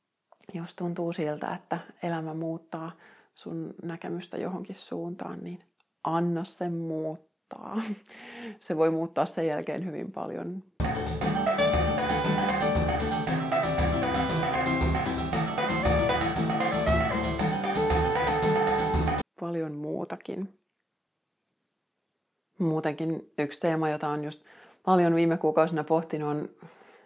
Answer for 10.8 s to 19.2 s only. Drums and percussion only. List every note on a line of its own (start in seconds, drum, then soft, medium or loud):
10.84 pandeiro soft
10.84 tamborim medium
10.84 maracas soft
10.95 pandeiro medium
11.06 pandeiro medium
11.06 maracas medium
11.06 surdo soft
11.21 pandeiro medium
11.21 tamborim medium
11.21 maracas medium
11.21 surdo medium
11.36 pandeiro soft
11.36 maracas soft
11.47 pandeiro medium
11.47 tamborim medium
11.59 pandeiro medium
11.59 maracas medium
11.59 surdo soft
11.73 pandeiro medium
11.73 tamborim medium
11.73 maracas medium
11.73 surdo loud
11.87 pandeiro soft
11.87 maracas soft
11.98 pandeiro medium
11.98 tamborim medium
12.10 pandeiro medium
12.10 tamborim medium
12.10 maracas medium
12.10 surdo soft
12.24 pandeiro medium
12.24 maracas medium
12.24 surdo medium
12.38 pandeiro soft
12.38 tamborim medium
12.38 maracas soft
12.49 pandeiro medium
12.49 tamborim medium
12.49 maracas medium
12.49 surdo soft
12.60 pandeiro medium
12.60 maracas medium
12.60 surdo soft
12.75 pandeiro medium
12.75 maracas medium
12.75 surdo loud
12.89 pandeiro soft
12.89 tamborim medium
12.89 maracas soft
13.00 pandeiro medium
13.00 maracas medium
13.12 pandeiro medium
13.12 maracas medium
13.12 surdo soft
13.27 pandeiro medium
13.27 tamborim medium
13.27 maracas medium
13.27 surdo medium
13.41 pandeiro soft
13.41 maracas soft
13.52 pandeiro medium
13.52 tamborim medium
13.63 pandeiro medium
13.63 maracas medium
13.63 surdo soft
13.78 pandeiro medium
13.78 tamborim medium
13.78 maracas medium
13.78 surdo loud
13.92 pandeiro soft
13.92 maracas soft
14.03 pandeiro medium
14.03 tamborim medium
14.14 pandeiro medium
14.14 tamborim medium
14.14 maracas medium
14.14 surdo soft
14.29 pandeiro medium
14.29 maracas medium
14.29 surdo medium
14.43 pandeiro soft
14.43 tamborim medium
14.43 maracas soft
14.54 pandeiro medium
14.54 tamborim medium
14.54 surdo soft
14.66 pandeiro medium
14.66 maracas medium
14.66 surdo soft
14.81 pandeiro medium
14.81 maracas medium
14.81 surdo loud
14.95 pandeiro soft
14.95 tamborim medium
14.95 maracas soft
15.06 pandeiro medium
15.06 maracas medium
15.18 pandeiro medium
15.18 maracas medium
15.18 surdo soft
15.33 pandeiro medium
15.33 tamborim medium
15.33 maracas medium
15.33 surdo medium
15.46 pandeiro soft
15.46 maracas soft
15.58 pandeiro medium
15.58 tamborim medium
15.70 pandeiro medium
15.70 maracas medium
15.70 surdo soft
15.85 pandeiro medium
15.85 tamborim medium
15.85 maracas medium
15.85 surdo loud
15.98 pandeiro soft
15.98 maracas soft
16.09 pandeiro medium
16.09 tamborim medium
16.09 maracas medium
16.21 pandeiro medium
16.21 tamborim medium
16.21 maracas medium
16.21 surdo soft
16.36 pandeiro medium
16.36 maracas medium
16.36 surdo medium
16.50 pandeiro soft
16.50 tamborim medium
16.50 maracas soft
16.60 pandeiro medium
16.60 tamborim medium
16.60 maracas medium
16.72 pandeiro medium
16.72 maracas medium
16.72 surdo soft
16.87 pandeiro medium
16.87 maracas medium
16.87 surdo loud
17.01 pandeiro soft
17.01 tamborim medium
17.01 maracas soft
17.12 pandeiro medium
17.24 pandeiro medium
17.24 maracas medium
17.24 surdo soft
17.39 pandeiro medium
17.39 tamborim medium
17.39 maracas medium
17.39 surdo medium
17.53 pandeiro soft
17.53 maracas soft
17.64 pandeiro medium
17.64 tamborim medium
17.75 pandeiro medium
17.75 maracas medium
17.75 surdo soft
17.90 pandeiro medium
17.90 tamborim medium
17.90 maracas medium
17.90 surdo loud
18.04 pandeiro soft
18.04 maracas soft
18.15 pandeiro medium
18.15 tamborim medium
18.27 pandeiro medium
18.27 tamborim medium
18.27 maracas medium
18.27 surdo soft
18.42 pandeiro medium
18.42 maracas medium
18.42 surdo medium
18.56 pandeiro soft
18.56 tamborim medium
18.56 maracas soft
18.67 pandeiro medium
18.67 tamborim medium
18.67 surdo soft
18.78 pandeiro medium
18.78 maracas medium
18.78 surdo soft
18.94 pandeiro medium
18.94 maracas medium
18.94 surdo loud
19.08 pandeiro soft
19.08 tamborim medium
19.08 maracas soft
19.18 pandeiro medium
19.18 maracas medium